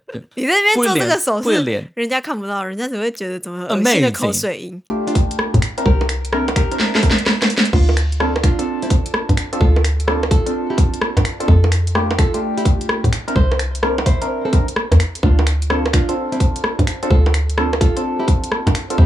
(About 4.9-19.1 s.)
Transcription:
Already playing: synth stab A3 D4 F4 G4
5.07 nylon-string guitar D4 F4, open hi-hat
5.15 kick, open hi-hat
5.31 closed hi-hat
5.39 cross-stick
5.54 fm bass A2, kick, closed hi-hat
5.62 finger snap, open hi-hat
5.78 synth stab C4 D4 E4 A#4, closed hi-hat
5.85 fm bass C2, nylon-string guitar G4 A#4, kick
6.01 high bongo
6.09 finger snap, open hi-hat
6.25 closed hi-hat
6.32 synth stab C4 D4 E4 A#4, cross-stick
6.48 closed hi-hat, high bongo
6.56 fm bass A#1, nylon-string guitar G4 A#4, finger snap, kick, open hi-hat
6.71 synth stab C4 D4 E4 A#4, closed hi-hat
6.80 snare
6.95 nylon-string guitar C4 A4, snare
7.03 synth stab C4 D4 E4 A#4, kick, open hi-hat
7.11 snare
7.18 closed hi-hat
7.26 cross-stick, snare
7.42 snare, closed hi-hat, high bongo
7.50 open hi-hat
7.58 snare
7.65 closed hi-hat
7.73 fm bass D2, nylon-string guitar D4 F4, kick, crash
7.89 high bongo
7.97 finger snap, open hi-hat
8.12 closed hi-hat
8.20 synth stab C4 D4 F4 A4, cross-stick
8.36 high bongo
8.43 fm bass C2, nylon-string guitar D4 F4, finger snap, kick, open hi-hat
8.59 synth stab C4 D4 F4 A4, closed hi-hat
8.82 nylon-string guitar C4 E4, open hi-hat
8.90 kick, open hi-hat
9.06 closed hi-hat
9.14 cross-stick
9.29 fm bass G2, kick, closed hi-hat
9.37 finger snap, open hi-hat
9.53 synth stab C4 D4 F4 A4, closed hi-hat
9.61 fm bass D2, nylon-string guitar F4 A4, kick
9.76 high bongo
9.85 finger snap, open hi-hat
10.00 closed hi-hat
10.08 synth stab C4 D4 F4 A4, cross-stick
10.23 high bongo
10.31 fm bass C2, nylon-string guitar F4 A4, kick, open hi-hat
10.46 synth stab C4 D4 F4 A4, closed hi-hat
10.70 nylon-string guitar E4 G4
10.78 kick, open hi-hat
10.94 closed hi-hat
11.01 cross-stick
11.17 fm bass G2, kick, closed hi-hat, high bongo
11.25 finger snap, open hi-hat
11.40 synth stab C4 D4 F4 A4, closed hi-hat
11.48 fm bass F2, nylon-string guitar F4 A4, kick
11.64 high bongo
11.72 finger snap, open hi-hat
11.87 closed hi-hat
11.95 synth stab A3 D4 F4 G4, cross-stick
12.11 high bongo
12.18 fm bass D2, nylon-string guitar F4 A4, finger snap, kick, open hi-hat
12.34 synth stab A3 D4 F4 G4, closed hi-hat
12.57 nylon-string guitar E4 G4, open hi-hat
12.65 kick, open hi-hat
12.81 closed hi-hat
12.89 cross-stick
13.04 fm bass A2, kick, closed hi-hat
13.13 finger snap, open hi-hat
13.28 synth stab C4 D4 E4 A#4, closed hi-hat
13.36 fm bass C2, nylon-string guitar E4 C5, kick
13.52 high bongo
13.59 finger snap, open hi-hat
13.75 closed hi-hat
13.83 synth stab C4 D4 E4 A#4, cross-stick
13.98 high bongo
14.06 fm bass A#1, nylon-string guitar E4 C5, kick, open hi-hat
14.21 synth stab C4 D4 E4 A#4, closed hi-hat
14.45 nylon-string guitar C4 A4
14.53 synth stab C4 D4 E4 A#4, kick, open hi-hat
14.68 closed hi-hat
14.76 cross-stick
14.92 fm bass E2, kick, closed hi-hat, high bongo
15.00 finger snap, open hi-hat
15.15 closed hi-hat
15.23 fm bass D2, nylon-string guitar D4 F4, kick
15.39 high bongo
15.47 finger snap, open hi-hat
15.62 closed hi-hat
15.70 synth stab C4 D4 F4 A4, cross-stick
15.86 high bongo
15.93 fm bass C2, nylon-string guitar D4 F4, finger snap, kick, open hi-hat
16.09 synth stab C4 D4 F4 A4, closed hi-hat
16.32 nylon-string guitar C4 E4, open hi-hat
16.40 kick, open hi-hat
16.56 closed hi-hat
16.64 cross-stick
16.79 fm bass G2, kick, closed hi-hat
16.87 finger snap, open hi-hat
17.03 synth stab C4 D4 F4 A4, closed hi-hat
17.10 fm bass D2, nylon-string guitar F4 A4, kick
17.26 high bongo
17.34 finger snap, open hi-hat
17.50 closed hi-hat
17.58 synth stab C4 D4 F4 A4, cross-stick
17.73 high bongo
17.81 fm bass C2, nylon-string guitar F4 A4, kick, open hi-hat
17.96 synth stab C4 D4 F4 A4, closed hi-hat
18.19 nylon-string guitar E4 G4
18.28 kick, open hi-hat
18.44 closed hi-hat
18.52 cross-stick
18.67 fm bass G2, kick, closed hi-hat, high bongo
18.75 finger snap, open hi-hat
18.90 synth stab C4 D4 F4 A4, closed hi-hat
18.98 fm bass F2, nylon-string guitar E4 G4, kick

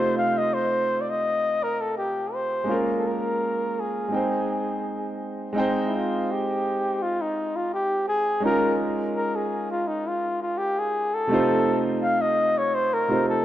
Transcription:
Already playing: grand piano C3 A3 C4 D#4 F4 C5, flugelhorn C5
0.18 flugelhorn F5
0.38 flugelhorn D#5
0.54 flugelhorn C5
1.01 flugelhorn D5
1.10 flugelhorn D#5
1.63 flugelhorn A#4
1.81 flugelhorn A4
1.97 flugelhorn G4
2.34 flugelhorn C5
2.64 grand piano G#3 A#3
2.68 grand piano C#4 F4 A#4
2.99 flugelhorn A4
3.07 flugelhorn A#4
3.80 flugelhorn G#4
4.08 grand piano G#3 C4 D#4
4.14 grand piano C5 G5
5.53 grand piano G#3 C4 D#4
5.58 grand piano C5 G5
5.87 flugelhorn E4
5.96 flugelhorn F4
6.32 flugelhorn G4
7.02 flugelhorn F4
7.21 flugelhorn D#4
7.56 flugelhorn F4
7.73 flugelhorn G4
8.08 flugelhorn G#4
8.40 grand piano G#3 C#4 D#4
8.45 grand piano F4 A#4, flugelhorn A#4
9.16 flugelhorn A#4
9.36 flugelhorn G#4
9.71 flugelhorn F4
9.87 flugelhorn D#4
10.07 flugelhorn F4
10.42 flugelhorn F4
10.58 flugelhorn G4
10.79 flugelhorn G#4
11.14 flugelhorn A4
11.27 grand piano C3 A3 C4
11.32 grand piano D#4 F4 C5
12.02 flugelhorn F5
12.21 flugelhorn D#5
12.58 flugelhorn C#5
12.74 flugelhorn C5
12.94 flugelhorn A#4
13.08 grand piano C3 A3 C4 D#4 F4 C5
13.29 flugelhorn A4

